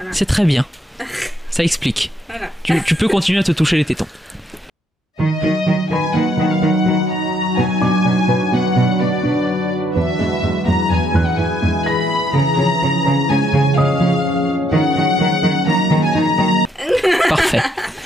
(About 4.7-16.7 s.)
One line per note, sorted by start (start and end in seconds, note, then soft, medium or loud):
5.19 5.27 D#3 soft
5.19 5.34 D#3 medium
5.19 9.92 F#3 medium
5.19 7.54 D#4 medium
5.19 9.92 F#4 medium
5.19 5.87 D#5 soft
5.43 5.51 D#3 soft
5.43 5.58 F#3 soft
5.67 5.75 D#3 soft
5.67 5.81 F#3 soft
5.90 5.99 D#3 soft
5.90 6.05 D#4 soft
5.90 7.31 B4 soft
5.90 6.15 G#5 medium
5.90 7.31 B5 soft
6.14 6.23 D#3 soft
6.14 6.29 A#3 soft
6.14 6.51 F#5 soft
6.37 6.52 D#3 medium
6.37 6.47 D#3 soft
6.51 6.63 F5 soft
6.62 6.70 D#3 soft
6.62 6.77 D#4 soft
6.62 7.11 F#5 soft
6.86 6.94 D#3 soft
6.86 7.01 F#3 soft
7.11 7.57 A#5 medium
7.57 7.66 B2 soft
7.57 7.72 B3 medium
7.57 9.95 D4 medium
7.57 12.34 B4 medium
7.57 8.53 G#5 medium
7.81 7.89 B2 soft
7.81 7.96 D4 soft
7.81 9.20 D6 soft
8.05 8.13 B2 soft
8.05 8.20 D4 soft
8.29 8.37 B2 soft
8.29 8.43 B4 soft
8.52 8.61 B2 soft
8.52 8.67 F#4 soft
8.52 9.01 F#5 medium
8.76 8.84 B2 soft
8.76 8.91 B3 medium
9.00 9.08 B2 soft
9.00 9.15 B4 soft
9.00 9.72 D5 soft
9.24 9.32 B2 soft
9.24 9.38 D4 soft
9.95 10.04 E2 soft
9.95 10.10 E3 medium
9.95 12.34 E3 medium
9.95 12.34 E4 medium
9.95 14.73 G#4 medium
9.95 10.64 E5 medium
10.19 10.28 E2 soft
10.19 10.34 G#3 medium
10.43 10.51 E2 soft
10.43 10.58 G#3 soft
10.67 10.75 E2 soft
10.67 10.81 E4 soft
10.67 10.91 A#5 medium
10.91 10.99 E2 soft
10.91 11.05 B3 soft
10.91 11.27 G#5 medium
11.14 11.22 E2 medium
11.14 11.29 E3 medium
11.14 12.54 F#6 soft
11.27 11.39 F#5 soft
11.38 11.46 E2 soft
11.38 11.53 E4 soft
11.38 11.87 G#5 medium
11.62 11.70 E2 soft
11.62 11.77 G#3 soft
11.86 12.34 B5 medium
11.86 13.25 A#6 soft
12.34 12.42 C#3 soft
12.34 12.49 C#3 medium
12.34 14.73 F3 medium
12.34 14.73 C#4 medium
12.34 14.73 C#5 medium
12.34 13.28 A#5 medium
12.58 12.66 C#3 soft
12.58 12.72 F3 medium
12.82 12.90 C#3 soft
12.82 12.96 F3 soft
13.05 13.13 C#3 soft
13.05 13.20 C#4 soft
13.29 13.37 C#3 soft
13.29 13.44 G#3 medium
13.29 13.77 G#5 medium
13.53 13.61 C#3 medium
13.53 13.68 C#3 medium
13.77 13.85 C#3 soft
13.77 13.91 C#4 soft
13.77 15.16 D#5 soft
13.77 14.49 F5 medium
13.77 15.16 D#6 soft
14.01 14.09 C#3 soft
14.01 14.15 F3 medium
14.72 14.86 D#3 medium
14.72 14.81 D#3 medium
14.72 16.65 F#3 medium
14.72 16.65 A#3 medium
14.72 16.65 F#4 medium
14.72 16.65 D#5 medium
14.72 15.63 F#5 medium
14.96 15.04 D#3 soft
14.96 15.10 F#3 medium
15.20 15.28 D#3 soft
15.20 15.34 F#3 medium
15.43 15.51 D#3 soft
15.43 15.58 D#4 soft
15.67 15.75 D#3 soft
15.67 15.81 A#3 medium
15.67 16.04 A#5 medium
15.91 15.99 D#3 medium
15.91 16.06 D#3 medium
16.04 16.15 G#5 medium
16.15 16.23 D#3 soft
16.15 16.29 D#4 medium
16.15 16.65 A#5 medium
16.38 16.46 D#3 soft
16.38 16.53 F#3 medium